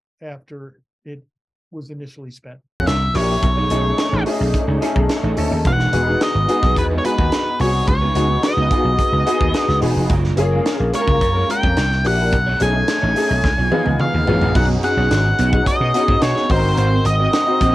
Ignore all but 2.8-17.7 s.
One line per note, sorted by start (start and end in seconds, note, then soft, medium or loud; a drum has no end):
2.87 3.08 C2 medium
2.87 3.16 E5 medium
2.87 muted clean electric guitar stroke soft
2.87 snare medium
2.87 closed hi-hat medium
3.01 muted clean electric guitar stroke soft
3.14 3.36 A#1 medium
3.14 3.42 A#3 medium
3.14 3.43 D4 medium
3.14 3.43 E4 medium
3.14 3.43 G4 medium
3.14 4.22 C#5 medium
3.14 open hi-hat medium
3.28 muted clean electric guitar stroke soft
3.42 3.63 B1 loud
3.42 muted clean electric guitar stroke soft
3.42 kick loud
3.42 closed hi-hat medium
3.56 3.69 A3 medium
3.56 3.70 D#4 medium
3.56 3.70 G#4 medium
3.56 3.71 C#5 medium
3.70 3.91 B1 medium
3.70 3.85 A3 medium
3.70 4.19 A3 medium
3.70 4.19 C#4 medium
3.70 3.84 D#4 medium
3.70 4.20 D#4 medium
3.70 4.20 G#4 medium
3.70 3.84 G#4 medium
3.70 3.83 C#5 medium
3.70 closed hi-hat medium
3.84 muted clean electric guitar stroke soft
3.98 muted clean electric guitar stroke soft
3.98 snare loud
3.98 closed hi-hat medium
4.12 4.23 A1 medium
4.12 4.24 A3 medium
4.12 4.25 D#4 medium
4.12 4.26 G#4 medium
4.12 4.26 C#5 medium
4.25 4.41 A3 medium
4.25 4.75 A3 medium
4.25 4.75 C#4 medium
4.25 4.33 D4 medium
4.25 4.39 D#4 medium
4.25 4.39 G#4 medium
4.25 4.76 G#4 loud
4.25 4.38 C#5 medium
4.25 open hi-hat medium
4.33 4.78 D#4 medium
4.39 4.51 B1 medium
4.39 muted clean electric guitar stroke soft
4.53 muted clean electric guitar stroke soft
4.53 kick medium
4.53 closed hi-hat medium
4.67 4.78 C#2 medium
4.67 4.80 A3 soft
4.67 4.80 D#4 medium
4.67 4.81 G#4 medium
4.67 4.82 C#5 medium
4.81 5.30 A3 medium
4.81 5.00 A3 medium
4.81 5.30 C#4 medium
4.81 5.31 D#4 medium
4.81 4.95 D#4 medium
4.81 5.31 G#4 loud
4.81 4.94 G#4 medium
4.81 4.94 C#5 medium
4.81 closed hi-hat medium
4.95 5.06 B1 medium
4.95 muted clean electric guitar stroke soft
4.95 kick medium
5.09 muted clean electric guitar stroke soft
5.09 snare medium
5.09 closed hi-hat medium
5.23 5.34 A1 medium
5.23 5.36 A3 medium
5.23 5.36 D#4 medium
5.23 5.36 G#4 medium
5.23 5.37 C#5 medium
5.37 5.48 D2 medium
5.37 5.65 A3 medium
5.37 5.65 C#4 medium
5.37 5.65 D#4 medium
5.37 5.65 A4 loud
5.37 muted clean electric guitar stroke soft
5.37 open hi-hat medium
5.51 5.62 D#2 medium
5.51 muted clean electric guitar stroke soft
5.65 5.86 E1 loud
5.65 5.91 G#3 medium
5.65 5.91 D#4 medium
5.65 5.91 F#4 medium
5.65 5.91 B4 medium
5.65 6.23 F#5 loud
5.65 kick loud
5.65 closed hi-hat medium
5.79 snare soft
5.92 6.14 E1 medium
5.92 6.42 B3 medium
5.92 6.42 D#4 medium
5.92 6.42 F#4 medium
5.92 6.42 G#4 medium
5.92 muted clean electric guitar stroke soft
5.92 closed hi-hat medium
6.06 6.19 G#3 soft
6.06 6.20 D#4 soft
6.06 6.20 F#4 medium
6.06 6.20 B4 medium
6.20 6.74 D#5 medium
6.20 muted clean electric guitar stroke soft
6.20 snare loud
6.20 closed hi-hat medium
6.34 6.45 G#1 medium
6.34 muted clean electric guitar stroke soft
6.48 6.67 G#3 medium
6.48 6.97 B3 medium
6.48 6.97 D#4 medium
6.48 6.62 D#4 medium
6.48 6.98 F#4 medium
6.48 6.61 F#4 medium
6.48 6.98 G#4 medium
6.48 6.61 B4 medium
6.48 closed hi-hat medium
6.62 6.73 B1 medium
6.62 muted clean electric guitar stroke soft
6.62 kick medium
6.62 snare soft
6.76 6.97 E2 loud
6.76 6.84 B4 medium
6.76 muted clean electric guitar stroke soft
6.76 kick medium
6.76 closed hi-hat medium
6.90 7.03 G#3 medium
6.90 7.03 D#4 medium
6.90 7.04 F#4 medium
6.90 7.05 B4 medium
6.98 7.05 C#5 medium
7.04 7.19 G#3 medium
7.04 7.53 B3 medium
7.04 7.53 D#4 medium
7.04 7.18 D#4 medium
7.04 7.53 F#4 medium
7.04 7.17 F#4 medium
7.04 7.54 G#4 medium
7.04 7.61 B4 medium
7.04 7.17 B4 medium
7.04 closed hi-hat medium
7.18 7.29 D#2 medium
7.18 muted clean electric guitar stroke soft
7.18 kick medium
7.32 muted clean electric guitar stroke soft
7.32 snare medium
7.32 closed hi-hat medium
7.45 muted clean electric guitar stroke soft
7.59 7.81 C2 medium
7.59 7.88 B3 medium
7.59 7.88 D#4 medium
7.59 7.88 F#4 medium
7.59 7.88 G#4 medium
7.59 7.86 C#5 medium
7.59 open hi-hat medium
7.73 muted clean electric guitar stroke soft
7.87 8.08 C#2 loud
7.87 8.44 C#5 medium
7.87 muted clean electric guitar stroke soft
7.87 kick loud
7.87 closed hi-hat medium
8.01 8.14 B3 medium
8.01 8.15 D#4 medium
8.01 8.16 F#4 medium
8.01 8.16 B4 medium
8.15 8.36 C#2 loud
8.15 8.64 B3 medium
8.15 8.30 B3 medium
8.15 8.64 D#4 medium
8.15 8.29 D#4 medium
8.15 8.64 F#4 medium
8.15 8.29 F#4 medium
8.15 8.65 G#4 medium
8.15 8.28 B4 medium
8.15 closed hi-hat medium
8.29 muted clean electric guitar stroke soft
8.43 9.79 D#5 medium
8.43 muted clean electric guitar stroke soft
8.43 snare loud
8.43 closed hi-hat medium
8.57 8.67 C#2 medium
8.57 8.69 B3 medium
8.57 8.70 D#4 medium
8.57 8.71 F#4 medium
8.57 8.71 B4 medium
8.70 9.20 B3 medium
8.70 8.86 B3 medium
8.70 9.20 D#4 medium
8.70 8.85 D#4 medium
8.70 8.78 F4 medium
8.70 8.85 F#4 medium
8.70 9.20 G#4 medium
8.70 8.84 B4 medium
8.70 kick medium
8.70 closed hi-hat medium
8.77 9.23 F#4 medium
8.84 8.95 B1 medium
8.84 muted clean electric guitar stroke soft
8.99 muted clean electric guitar stroke soft
8.99 kick medium
8.99 closed hi-hat medium
9.12 9.23 C#2 medium
9.12 9.25 B3 medium
9.12 9.26 D#4 soft
9.12 9.26 F#4 medium
9.12 9.27 B4 medium
9.26 9.75 B3 medium
9.26 9.45 B3 medium
9.26 9.76 D#4 medium
9.26 9.40 D#4 medium
9.26 9.76 F#4 medium
9.26 9.40 F#4 loud
9.26 9.76 G#4 loud
9.26 9.39 B4 medium
9.26 closed hi-hat medium
9.40 9.51 D#2 medium
9.40 muted clean electric guitar stroke soft
9.40 kick medium
9.54 muted clean electric guitar stroke soft
9.54 snare loud
9.54 closed hi-hat medium
9.68 9.79 C#2 medium
9.68 muted clean electric guitar stroke soft
9.68 snare soft
9.81 9.93 E1 medium
9.81 10.09 B3 medium
9.81 9.96 B3 medium
9.81 10.10 D#4 medium
9.81 9.96 D#4 loud
9.81 10.10 F#4 medium
9.81 9.95 F#4 medium
9.81 10.10 G#4 medium
9.81 9.94 B4 medium
9.81 open hi-hat medium
9.96 10.06 F1 medium
9.96 10.09 B3 medium
9.96 10.10 D#4 medium
9.96 10.10 F#4 medium
9.96 10.11 B4 medium
10.09 10.31 F#1 loud
10.09 10.35 G#3 medium
10.09 10.36 C#4 medium
10.09 10.36 F4 medium
10.09 10.36 A#4 medium
10.09 kick loud
10.09 closed hi-hat medium
10.24 snare soft
10.37 10.58 F#1 medium
10.37 10.86 A#3 loud
10.37 10.87 C#4 medium
10.37 10.87 F4 medium
10.37 10.87 G#4 loud
10.37 muted clean electric guitar stroke soft
10.37 closed hi-hat medium
10.51 10.64 G#3 soft
10.51 10.65 C#4 medium
10.51 10.65 F4 medium
10.51 10.65 A#4 medium
10.65 muted clean electric guitar stroke soft
10.65 snare loud
10.65 closed hi-hat medium
10.79 10.90 A#1 medium
10.79 muted clean electric guitar stroke soft
10.93 11.12 G#3 medium
10.93 11.42 A#3 medium
10.93 11.42 C#4 medium
10.93 11.07 C#4 medium
10.93 11.43 F4 medium
10.93 11.07 F4 medium
10.93 11.00 G#4 medium
10.93 11.06 A#4 medium
10.93 11.52 C#5 medium
10.93 closed hi-hat medium
11.01 11.46 A#4 loud
11.07 11.18 C#2 medium
11.07 muted clean electric guitar stroke soft
11.07 kick medium
11.21 11.42 F#2 loud
11.21 muted clean electric guitar stroke soft
11.21 kick medium
11.21 closed hi-hat medium
11.35 11.47 G#3 medium
11.35 11.48 C#4 medium
11.35 11.48 F4 medium
11.35 11.49 A#4 medium
11.48 11.64 G#3 medium
11.48 11.77 A#3 medium
11.48 11.77 C#4 medium
11.48 11.63 C#4 medium
11.48 11.77 F4 medium
11.48 11.62 F4 medium
11.48 11.77 A#4 medium
11.48 11.62 A#4 medium
11.48 12.07 G5 loud
11.48 closed hi-hat medium
11.63 11.74 F2 medium
11.63 muted clean electric guitar stroke soft
11.63 kick medium
11.76 12.05 C2 loud
11.76 muted clean electric guitar stroke soft
11.76 snare medium
11.76 closed hi-hat medium
11.91 muted clean electric guitar stroke soft
11.91 snare soft
12.04 12.33 A#1 medium
12.04 12.32 A#3 medium
12.04 12.33 D4 medium
12.04 12.33 E4 medium
12.04 12.33 G4 medium
12.04 12.63 F#5 medium
12.04 open hi-hat medium
12.18 muted clean electric guitar stroke soft
12.32 12.53 B1 loud
12.32 muted clean electric guitar stroke soft
12.32 kick loud
12.32 closed hi-hat medium
12.46 12.59 A3 medium
12.46 12.60 D#4 medium
12.46 12.60 G#4 medium
12.46 12.61 C#5 loud
12.60 12.82 B1 loud
12.60 13.09 A3 medium
12.60 12.75 A3 medium
12.60 13.09 C#4 medium
12.60 13.09 D#4 medium
12.60 12.74 D#4 medium
12.60 13.10 G#4 medium
12.60 12.74 G#4 medium
12.60 12.73 C#5 medium
12.60 14.24 G#5 loud
12.60 closed hi-hat medium
12.74 muted clean electric guitar stroke soft
12.88 muted clean electric guitar stroke soft
12.88 snare loud
12.88 closed hi-hat loud
13.02 13.13 A1 medium
13.02 13.14 A3 medium
13.02 13.15 D#4 medium
13.02 13.16 G#4 medium
13.02 13.16 C#5 medium
13.16 13.31 A3 medium
13.16 13.44 A3 medium
13.16 13.44 C#4 medium
13.16 13.44 D#4 medium
13.16 13.30 D#4 medium
13.16 13.44 G#4 medium
13.16 13.29 G#4 medium
13.16 13.29 C#5 medium
13.16 open hi-hat medium
13.30 13.41 B1 medium
13.30 muted clean electric guitar stroke soft
13.44 13.54 C#2 loud
13.44 muted clean electric guitar stroke soft
13.44 kick medium
13.44 snare soft
13.57 13.69 B1 medium
13.57 13.70 B3 soft
13.57 13.71 F4 medium
13.57 13.71 G#4 medium
13.57 13.72 C#5 medium
13.71 14.20 B3 medium
13.71 13.90 B3 medium
13.71 14.20 D#4 medium
13.71 14.21 F4 medium
13.71 13.85 F4 medium
13.71 14.21 G#4 loud
13.71 13.85 G#4 medium
13.71 13.84 C#5 medium
13.71 high tom medium
13.85 13.97 C#2 medium
13.85 muted clean electric guitar stroke soft
13.85 high tom medium
13.99 14.56 F5 medium
13.99 muted clean electric guitar stroke soft
13.99 mid tom medium
14.13 14.24 D#2 medium
14.13 muted clean electric guitar stroke soft
14.27 14.38 A1 medium
14.27 14.55 B3 medium
14.27 14.41 B3 medium
14.27 14.54 D#4 medium
14.27 14.41 F4 medium
14.27 14.55 F4 medium
14.27 14.55 G#4 medium
14.27 14.40 G#4 medium
14.27 14.39 C#5 medium
14.27 floor tom medium
14.41 14.52 A#1 medium
14.41 14.53 B3 medium
14.41 14.55 F4 medium
14.41 14.55 G#4 medium
14.41 14.55 C#5 medium
14.41 floor tom medium
14.54 14.76 B1 loud
14.54 17.75 G#3 medium
14.54 14.74 B3 medium
14.54 16.48 B3 medium
14.54 14.79 C#4 medium
14.54 16.48 D#4 loud
14.54 14.69 D#4 medium
14.54 14.80 D#4 medium
14.54 14.80 F#4 medium
14.54 14.68 G#4 medium
14.54 14.80 G#4 medium
14.54 14.68 C#5 medium
14.54 14.64 F#5 loud
14.54 kick loud
14.54 crash medium
14.69 muted clean electric guitar stroke medium
14.83 15.44 C#4 medium
14.83 15.44 D#4 medium
14.83 15.45 F#4 medium
14.83 15.45 G#4 medium
14.83 15.69 F#5 medium
14.83 muted clean electric guitar stroke soft
14.83 closed hi-hat medium
14.97 15.07 B1 medium
14.97 15.10 B3 soft
14.97 15.10 D#4 medium
14.97 15.10 G#4 medium
14.97 15.11 C#5 medium
15.11 15.31 G#1 medium
15.11 muted clean electric guitar stroke soft
15.11 snare loud
15.11 closed hi-hat medium
15.25 muted clean electric guitar stroke soft
15.38 15.59 B1 medium
15.38 15.57 B3 medium
15.38 15.53 D#4 medium
15.38 15.52 G#4 medium
15.38 15.52 C#5 medium
15.38 closed hi-hat medium
15.52 15.89 C#4 medium
15.52 15.89 D#4 medium
15.52 15.89 F#4 medium
15.52 15.90 G#4 medium
15.52 muted clean electric guitar stroke soft
15.52 kick loud
15.66 16.22 D#5 medium
15.66 muted slap bass stroke soft
15.66 kick medium
15.66 closed hi-hat medium
15.80 15.91 B2 loud
15.80 muted clean electric guitar stroke soft
15.93 16.13 B3 medium
15.93 16.49 C#4 medium
15.93 16.48 D#4 medium
15.93 16.08 D#4 loud
15.93 16.49 F#4 medium
15.93 16.50 G#4 medium
15.93 16.07 G#4 medium
15.93 16.07 C#5 medium
15.93 closed hi-hat medium
16.08 16.19 G#2 medium
16.08 muted clean electric guitar stroke soft
16.08 kick medium
16.22 16.32 B2 loud
16.22 16.48 C#5 medium
16.22 muted clean electric guitar stroke soft
16.22 snare loud
16.22 closed hi-hat medium
16.35 16.49 B3 medium
16.35 16.49 D#4 medium
16.35 16.49 G#4 medium
16.35 16.50 C#5 medium
16.35 snare soft
16.49 16.64 G#1 loud
16.49 17.35 C4 medium
16.49 17.75 C4 medium
16.49 17.35 D#4 medium
16.49 17.75 F#4 medium
16.49 17.36 F#4 medium
16.49 17.36 A#4 medium
16.49 16.77 C5 medium
16.49 muted clean electric guitar stroke soft
16.49 kick loud
16.49 open hi-hat medium
16.63 16.74 G1 medium
16.63 muted clean electric guitar stroke soft
16.77 16.98 G#1 loud
16.77 16.96 C4 medium
16.77 16.91 F#4 medium
16.77 16.91 A#4 loud
16.77 17.06 C5 medium
16.77 16.91 F5 medium
16.77 closed hi-hat medium
16.91 muted clean electric guitar stroke soft
17.05 17.26 G#1 medium
17.05 17.75 D#5 medium
17.05 muted clean electric guitar stroke soft
17.05 closed hi-hat medium
17.19 17.32 C4 soft
17.19 17.33 F#4 medium
17.19 17.33 A#4 medium
17.19 17.33 D#5 medium
17.33 muted clean electric guitar stroke soft
17.33 snare loud
17.33 closed hi-hat medium
17.46 17.75 C4 medium
17.46 17.75 D#4 medium
17.46 17.75 F#4 medium
17.46 17.75 C5 medium
17.46 muted clean electric guitar stroke soft
17.61 17.75 A#1 medium
17.61 17.75 C4 medium
17.61 17.75 F#4 medium
17.61 17.74 A#4 medium
17.61 17.74 D#5 loud
17.61 kick loud
17.61 closed hi-hat medium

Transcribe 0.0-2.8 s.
after it was initially spent,